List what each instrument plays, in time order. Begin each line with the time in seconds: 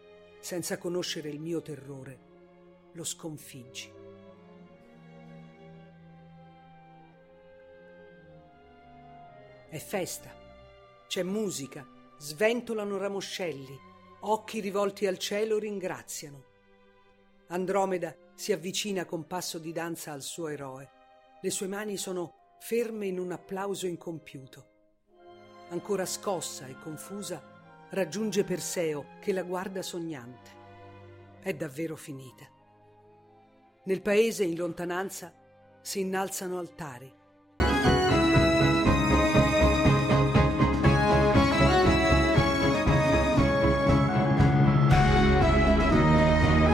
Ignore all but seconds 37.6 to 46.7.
Already playing: harp C#3 G#3 B3 E4 G#4 B4
37.60 viola section G#3 E4, violin section G#4 B4, oboe B4, harp E5
37.65 french horn section G#4, trumpet G#4, flute G#5, violin section G#6
37.82 double bass section C#2, cello section C#3, viola section G#3 E4, french horn section F#4, trumpet F#4, clarinet G#4, violin section G#4 F#6, harp E5, flute F#5
37.86 violin section B4, oboe B4, concert bass drum, snare
37.97 harp B4
38.07 double bass section C#2, cello section C#3, viola section G#3, trumpet E4, french horn section E4, clarinet G#4, harp G#4, violin section G#4 B4 E6, oboe B4, flute E5, snare
38.11 viola section E4
38.22 harp E4, snare
38.32 double bass section C#2, cello section C#3, viola section G#3 E4, harp B3, clarinet G#4, violin section G#4 B4, oboe B4, concert bass drum, snare
38.46 harp G#3
38.59 double bass section C#2, cello section C#3, viola section G#3 E4, harp B3, clarinet G#4, oboe B4, snare
38.63 violin section G#4 B4
38.73 harp G#3, snare
38.85 double bass section C#2, harp C#3, cello section C#3, timpani C#3, viola section G#3 D#4, french horn section D#4, trumpet D#4, clarinet G#4, violin section G#4 C5 D#6, oboe C5, flute D#5, concert bass drum, snare
38.97 harp G#3
39.09 double bass section C#2, cello section C#3, viola section G#3 D#4, harp C4, clarinet G#4, violin section G#4 C5, oboe C5, snare
39.22 harp D#4, snare
39.34 double bass section C#2, cello section C#3, viola section G#3 D#4, harp G#4, violin section G#4 C5, clarinet G#4, oboe C5, concert bass drum, snare
39.47 harp C5
39.59 double bass section C#2, cello section C#3, viola section G#3 D#4, clarinet G#4, violin section G#4 C5, oboe C5, snare
39.72 harp G#5, snare
39.85 double bass section C#2, cello section C#3, viola section G#3 D#4, clarinet G#4, violin section G#4 C5, oboe C5, harp D#5, concert bass drum, snare
39.96 harp C5, snare
40.09 double bass section C#2, cello section C#3, viola section G#3 D#4, harp G#4, clarinet G#4, violin section G#4 C5, oboe C5, snare
40.21 harp D#4
40.34 double bass section C#2, cello section C#3, viola section G#3 D#4, harp C4, violin section G#4 C5, clarinet G#4, oboe C5, concert bass drum, snare
40.46 harp G#3
40.58 double bass section C#2, cello section C#3, viola section G#3 D#4, harp C4, violin section G#4 C5, clarinet G#4, oboe C5, snare
40.73 harp G#3, snare
40.84 double bass section C#2, harp C#3, timpani C#3, cello section C#3, viola section G#3 E4, trumpet G#3, french horn section G#3, clarinet E4, flute G#4, violin section G#4 G#5, oboe C#5, concert bass drum, snare
40.88 violin section C#5
40.98 harp G#3
41.09 double bass section C#2, cello section C#3, viola section G#3 E4, harp C#4, clarinet E4, violin section G#4 C#5, oboe C#5, snare
41.22 harp E4, snare
41.34 double bass section C#2, cello section C#3, viola section G#3 E4, french horn section C#4, trumpet C#4, clarinet E4, harp G#4, violin section G#4 C#5 C#6, flute C#5, oboe C#5, concert bass drum, snare
41.47 harp C#5
41.51 trumpet E4, french horn section E4, flute E5, violin section E6
41.60 double bass section C#2, cello section C#3, viola section G#3 E4, clarinet E4, violin section G#4 C#5, oboe C#5
41.67 trumpet F#4, french horn section F#4, flute F#5, violin section F#6
41.71 harp G#5
41.83 double bass section C#2, cello section C#3, viola section G#3 E4, clarinet E4, trumpet E4, french horn section E4, violin section G#4 C#5 E6, oboe C#5, flute E5, concert bass drum, snare
41.97 harp C#5
42.08 double bass section C#2, cello section C#3, viola section G#3 E4, clarinet E4, harp G#4, violin section G#4 C#5, oboe C#5, snare
42.22 harp E4, snare
42.33 double bass section C#2, viola section G#3 E4, harp C#4, french horn section C#4, trumpet C#4, clarinet E4, flute C#5, violin section C#6, concert bass drum, snare
42.37 cello section C#3, violin section G#4 C#5, oboe C#5
42.46 harp G#3
42.58 double bass section C#2, cello section C#3, viola section G#3 E4, harp C#4, clarinet E4, violin section G#4 C#5, snare
42.64 oboe C#5
42.73 harp G#3, french horn section D#4, trumpet D#4, flute D#5, violin section D#6, snare
42.85 double bass section C#2, harp C#3, timpani C#3, cello section C#3, viola section G#3 E4, trumpet D#4, clarinet E4, violin section G#4 C#5 D#6, oboe C#5, flute D#5, french horn section D#5, concert bass drum, snare
42.99 timpani C#3, harp G#3
43.11 double bass section C#2, cello section C#3, viola section G#3 E4, harp C#4, clarinet E4, violin section G#4 C#5, oboe C#5
43.16 timpani C#3
43.25 timpani C#3, harp E4
43.32 timpani C#3, clarinet E4
43.37 double bass section C#2, cello section C#3, viola section G#3 E4, trumpet C#4, french horn section C#4, violin section G#4 C#5 C#6, flute C#5, oboe C#5, concert bass drum, snare
43.47 timpani C#3
43.51 timpani C#3, harp C#5
43.61 double bass section C#2, timpani C#3, cello section C#3, viola section G#3 E4, clarinet E4, violin section G#4 C#5, harp E5
43.70 timpani C#3
43.75 timpani C#3, harp G#5
43.85 double bass section C#2, timpani C#3, clarinet E4, violin section G#4 C#5, harp E5, oboe E5, concert bass drum, snare
43.89 cello section C#3, timpani C#3, viola section G#3 E4
44.00 timpani C#3, harp C#5
44.08 timpani C#3, clarinet E4, oboe F#5
44.13 double bass section C#2, cello section C#3, timpani C#3, viola section G#3 E4, violin section G#4 C#5, harp G#4
44.23 timpani C#3, oboe G#5
44.27 timpani C#3, harp E4
44.38 double bass section C#2, timpani C#3, cello section C#3, viola section G#3 E4, harp C#4, clarinet E4, violin section G#4 C#5, oboe F#5, concert bass drum, snare
44.44 timpani C#3
44.52 timpani C#3, harp G#3
44.59 timpani C#3
44.64 double bass section C#2, cello section C#3, timpani C#3, viola section G#3 E4, harp C#4, clarinet E4, violin section G#4 C#5, oboe E5
44.75 harp C#3, timpani C#3
44.80 harp G#3 C#4 E4
44.88 cello section C#2, double bass section C#2, timpani C#3, viola section G#3 E4, trumpet F#4, french horn section F#4, harp G#4, violin section F#5, oboe F#5, flute F#5, concert bass drum, snare, crash
45.04 viola section C#4 G#4
45.16 viola section G#3 E4, snare
45.27 viola section C#4 G#4
45.40 viola section G#3 E4, french horn section E4, trumpet E4, flute E5, violin section E5, oboe E5, concert bass drum, snare
45.53 viola section C#4 G#4
45.66 viola section G#3 E4, snare
45.74 harp D#3
45.78 harp A#3, viola section C#4 G#4, trumpet E4, french horn section E4, oboe E5, flute E5, violin section E5, snare
45.83 harp F#4
45.88 double bass section D#2, cello section D#2, viola section F#3 F#4, french horn section D#4, trumpet D#4, harp D#5, violin section D#5, oboe D#5, flute D#5, concert bass drum, snare
46.03 viola section A#3 D#4
46.15 viola section F#3 F#4, snare
46.30 viola section A#3 D#4
46.42 viola section F#3 F#4, concert bass drum, snare
46.55 viola section A#3 D#4
46.66 viola section F#3 F#4, french horn section G#4, trumpet G#4, flute G#5, violin section G#5, oboe G#5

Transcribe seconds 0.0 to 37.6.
Senza conoscere il mio terrore, lo sconfiggi. È festa, c'è musica, sventolano ramoscelli, occhi rivolti al cielo ringraziano. Andromeda si avvicina con passo di danza al suo eroe. Le sue mani sono ferme in un applauso incompiuto. Ancora scossa e confusa, raggiunge Perseo che la guarda sognante. È davvero finita. Nel paese in lontananza si innalzano altari.